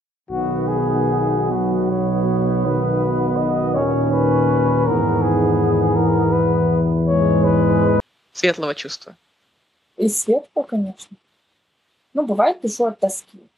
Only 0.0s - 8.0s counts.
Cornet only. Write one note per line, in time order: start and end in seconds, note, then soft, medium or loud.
0.31 0.70 F#4 soft
0.68 1.53 G#4 soft
1.51 1.92 F#4 soft
1.90 2.67 C#5 soft
2.65 3.38 B4 soft
3.37 3.76 D#5 medium
3.75 4.11 C#5 medium
4.12 4.88 B4 medium
4.87 5.24 A#4 medium
5.22 5.97 G#4 medium
5.96 6.34 A#4 medium
6.33 6.82 B4 medium
7.07 7.46 C#5 medium
7.44 8.00 B4 medium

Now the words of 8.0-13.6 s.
светлого чувства? Из светлого, конечно. Ну, бывает, пишу от тоски.